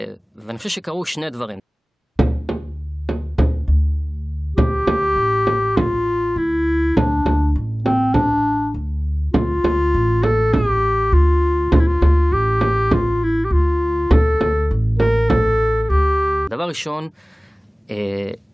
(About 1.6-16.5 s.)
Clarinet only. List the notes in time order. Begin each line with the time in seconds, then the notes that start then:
4.57 G4
5.77 F4
6.38 E4
6.97 D4
7.84 C4
8.14 D4
9.34 F4
10.24 A4
10.54 G4
11.14 F4
11.74 F4
11.80 E4
11.87 F4
12.33 G4
12.94 F4
13.24 E4
13.45 G4
13.53 F4
14.13 A4
14.99 A#4
15.29 A4
15.82 A4
15.89 G4